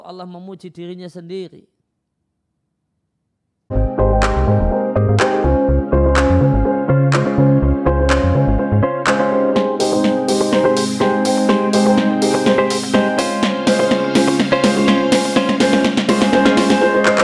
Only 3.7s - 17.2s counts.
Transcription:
<<
  \new Staff \with { instrumentName = "String machine" } { \time 4/4 \key aes \major \tempo 4 = 124 <c' bes' g''>2.~ <c' bes' g''>8 <des' c'' f''>8~ | <des' c'' f''>1~ | <des' c'' f''>1 | <aes c' g''>1~ |
<aes c' g''>2.~ <aes c' g''>8 <des' c'' f''>8~ | <des' c'' f''>1~ | <des' c'' f''>2. r4 | }
  \new Staff \with { instrumentName = "Clean electric guitar" } { \time 4/4 \key aes \major << { r2 r8 ees''16 f''16 g''8 aes''8 | r1 | r1 | r1 |
r1 | r1 | r1 | } \\ { r8 <g' aes' c''>16 r16 <g' aes' c''>8 r4 <g' aes' c''>8 r16 <g' aes' c''>16 <des' f' c''>8~ | <des' f' c''>16 r16 <des' f' c''>16 r16 <des' f' c''>8 r4 <des' f' c''>8 r16 <des' f' c''>8. | r8 <des' f' c''>16 r16 <des' f' c''>8 r4 <des' f' c''>8 r16 <des' f' c''>8. | <g' aes' c''>8 r4. r16 <g' aes' c''>16 r8 <g' aes' c''>16 r8. |
<g' aes' c''>8 r4. r16 <g' aes' c''>16 r8 <g' aes' c''>16 r16 <des' f' c''>8~ | <des' f' c''>8 r4. r16 <des' f' c''>16 r8 <des' f' c''>16 r8. | <des' f' c''>8 r4. r16 <des' f' aes'>16 r4. | } >> }
  \new Staff \with { instrumentName = "Grand piano" } { \time 4/4 \key aes \major <aes ees' c'' g''>8 <aes ees' g' c''>16 <aes ees' c'' g''>8. <aes ees' g' c''>8 <aes ees' g' c''>16 r8. <aes ees' g' c''>8 <aes des' f' c''>8~ | <aes des' f' c''>8 <aes des' f' c''>16 <aes des' f' c''>8. <aes des' f' c''>8 <aes des' f' c''>16 r8. <aes des' f' c''>8 <aes des' f' c''>8~ | <aes des' f' c''>8 <aes des' f' c''>16 <aes des' f' c''>8. <aes des' f' c''>8 <aes des' f' c''>16 r8. <aes des' f' c''>8 <aes ees' g' c''>8~ | <aes ees' g' c''>8 <aes ees' g' c''>16 <aes ees' c'' g''>8. <aes ees' g' c''>8 <aes ees' g' c''>16 r8. <aes ees' g' c''>8 <aes ees' c'' g''>8~ |
<aes ees' c'' g''>8 <aes ees' g' c''>16 <aes ees' c'' g''>8. <aes ees' g' c''>8 <aes ees' g' c''>16 r8. <aes ees' g' c''>8 <aes des' f' c''>8 | r8 <aes des' f' c''>16 <aes des' f' c''>8. <aes des' f' c''>8 r8 <aes des' f' c''>16 <aes des' f' c''>8. <aes des' f' c''>8 | r8 <aes des' f' c''>16 <aes des' f' c''>16 r8 <aes des' f' c''>16 <aes des' f' c''>16 <aes des' f' c''>16 <aes des' f' c''>16 <aes des' f' c''>16 <aes des' f' c''>16 <aes des' f' c''>16 <aes des' f' c''>16 <aes des' f' c''>16 <aes des' f' c''>16 | }
  \new Staff \with { instrumentName = "FM bass" } { \clef bass \time 4/4 \key aes \major aes,,16 r16 aes,,8. c,16 aes,16 ees,,16 r8 aes,16 aes,16 r8 des,16 r16 | des,16 r16 des,8. f,16 des16 aes,,16 r8 des8. r16 des8 | des,16 r16 des,8. f,16 des16 aes,,16 r16 aes,16 r4. | aes,,16 r16 aes,,8. c,16 aes,16 ees,,16 r8 aes,8. r16 aes,8 |
aes,,16 r16 aes,,8. c,16 aes,16 r8. aes,16 aes,16 r8 des,16 r16 | des,16 r16 des,8. f,16 des16 r8. des8. r16 des8 | r8 des,8. f,16 des16 r2 r16 | }
  \new DrumStaff \with { instrumentName = "Drums" } \drummode { \time 4/4 r4 hc4 r4 hc4 | r4 hc4 r4 hc4 | r4 hc4 r4 hc4 | sn8 hho8 sn8 hho8 sn8 hho8 sn8 hho8 |
sn8 hho8 sn8 hho8 sn8 hho8 sn8 hho8 | sn8 <hho sn>8 sn8 <hho sn>8 sn8 <hho sn>8 sn8 <hho sn>8 | sn16 sn16 <hho sn>16 sn16 sn16 sn16 <hho sn>16 sn16 sn16 sn16 <hho sn>16 sn16 r8 hc16 hc16 | }
>>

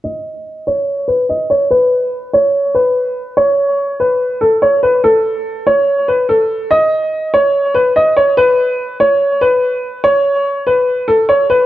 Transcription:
\new Staff \with { instrumentName = "Upright piano" } { \time 4/4 \key b \mixolydian \tempo 4 = 144 dis''4. cis''4 b'8 dis''8 cis''8 | b'4. cis''4 b'4. | cis''4. b'4 a'8 cis''8 b'8 | a'4. cis''4 b'8 a'4 |
dis''4. cis''4 b'8 dis''8 cis''8 | b'4. cis''4 b'4. | cis''4. b'4 a'8 cis''8 b'8 | }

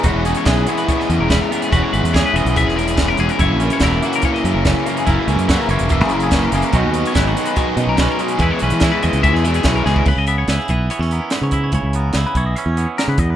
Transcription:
<<
  \new Staff \with { instrumentName = "Clean electric guitar" } { \time 4/4 \key cis \dorian \tempo 4 = 144 b'8 gis'16 cis''16 b'8 gis'16 b'16 cis''16 dis''8 ais'16 b'16 ais'8 gis'16 | b'16 cis''16 b'8 gis'16 b'16 dis''8 e''16 gis'16 ais'16 gis'8 ais'16 gis'16 ais'16 | cis''8 ais'16 cis''16 ais'8 fis'16 ais'16 cis''16 dis''8 ais'16 b'16 ais'8 gis'16 | ais'16 b'16 ais'8 fis'16 ais'16 cis''8 e''16 gis'16 ais'16 gis'8 ais'16 gis'16 ais'16 |
b'8 gis'16 cis''16 b'8 gis'16 b'16 cis''16 dis''8 ais'16 b'16 ais'8 gis'16 | b'16 cis''16 b'8 gis'16 b'16 dis''8 e''16 gis'16 ais'16 gis'8 ais'16 gis'16 ais'16 | b'16 dis''16 e''16 cis''16 b'16 gis'16 b'8 cis''8 ais'8 b'16 cis''16 e''16 cis''16 | cis''8 ais'8 gis'16 b'16 cis''16 dis''16 e''16 cis''8 r16 ais'16 b'16 dis''16 b'16 | }
  \new Staff \with { instrumentName = "Clean electric guitar" } { \time 4/4 \key cis \dorian << { fis'4 gis'8 b2 b8 | fis'4 gis'8 b2~ b8 | e'8 cis'8 e'8 ais4. cis'8 ais8 | e'8 cis'8 e'8 ais4. cis'8 ais8 |
<dis gis cis' fis'>8 cis'8 e'16 fis'16 gis4. cis'8 gis8 | e'16 fis'16 cis'8 e'8 gis4. cis'8 gis8 | r8 b8 e'4 b16 cis'16 b4 e'8~ | e'8 b8 e'4 cis'8 b4 r8 | } \\ { e,4 e4. e,4. | e,4 e4. e,4 e,8 | fis,4 fis4. cis4. | fis,4 fis4. cis4. |
b,4 dis4. fis,4. | e,4 e4. b,4. | cis4. e4. gis,4 | cis4. e4. gis,8 e,8 | } >> }
  \new Staff \with { instrumentName = "Overdriven electric guitar" } { \time 4/4 \key cis \dorian <e gis cis' e'>8 <gis cis' e'>8 <e gis cis' e'>8 <gis cis' e'>8 <e gis cis' e'>8 <gis cis' e'>8 <e gis cis' e'>8 <gis cis' e'>8 | <e gis cis' e'>8 <gis cis' e'>8 <e gis cis' e'>8 <gis cis' e'>8 <e gis cis' e'>8 <gis cis' e'>8 <e gis cis' e'>8 <gis cis' e'>8 | <fis, cis e ais e'>8 <e ais e'>8 <fis, cis e ais e'>8 <e ais e'>8 <cis e ais e'>8 <e ais e'>8 <fis, cis e ais e'>8 <e ais e'>8 | <fis, cis e ais e'>8 <e ais e'>8 <fis, cis e ais e'>8 <e ais e'>8 <cis e ais e'>8 <e ais e'>8 <fis, cis e ais e'>8 <e ais e'>8 |
<b, fis b dis'>8 <fis b dis'>8 <b, fis b dis'>8 <fis b dis'>8 <b, fis b dis'>8 <fis b dis'>8 <b, fis b dis'>8 <fis b dis'>8 | <e gis b e'>8 <gis b e'>8 <e gis b e'>8 <gis b e'>8 <e gis b e'>8 <gis b e'>8 <e gis b e'>8 <gis b e'>8 | r1 | r1 | }
  \new Staff \with { instrumentName = "Fingered electric bass" } { \clef bass \time 4/4 \key cis \dorian e,,16 e,,8 r16 b,,8 r4 e,16 e,,8 r8. | e,,16 r16 gis,,16 e,8 r16 e,,16 b,,8 e,,4~ e,,16 e,,16 r16 | fis,,16 ais,,8 r16 e,,8 r4 fis,16 fis,,8 r8. | fis,,16 r16 cis,16 fis,8 r16 fis,,16 e,,8 fis,,4~ fis,,16 fis,,16 r16 |
b,,16 dis,8 r16 gis,,8 r4 b,16 b,,8 r8. | e,16 r16 b,,16 e8 r16 e,16 cis,8 e,8. b,,8 cis,8 | cis,16 cis,8. cis,16 r16 b,,8 r16 e,8 r8 cis8. | cis,16 cis,8. cis,16 r16 b,,8 r16 e,8 r8 cis16 e,8 | }
  \new DrumStaff \with { instrumentName = "Drums" } \drummode { \time 4/4 <hh bd>8 hh16 hh16 <hh bd sn>8 hh16 hh16 <hh bd>16 sn16 hh8 <hh bd sn>8 hh16 hh16 | <hh bd>8 hh16 hh16 <hh bd sn>8 hh16 hh16 <hh bd>16 sn16 hh16 hh16 <hh bd sn>8 hh16 hh16 | <hh bd>8 hh16 hh16 <hh bd sn>8 hh16 hh16 <hh bd>16 sn16 hh8 <hh bd sn>8 hh16 hh16 | <hh bd>8 hh16 hh16 <hh bd sn>8 hh16 hh16 <hh bd>16 sn16 hh16 hh16 <hh bd sn>8 hh16 hh16 |
<hh bd>8 hh16 hh16 <hh bd sn>8 hh16 hh16 <hh bd>8 hh8 <hh bd sn>8 hh16 hh16 | <hh bd>8 hh16 hh16 <hh bd sn>8 hh16 hh16 <hh bd>16 sn16 hh16 hh16 <hh bd sn>8 sn16 bd16 | <cymc bd>8 hh8 <hh sn>8 <hh bd>8 hh16 sn16 hh8 <hh sn>8 <hh bd>8 | <hh bd>8 hh8 <hh sn>8 <hh bd>8 hh8 hh8 <hh sn>8 <hh bd>8 | }
>>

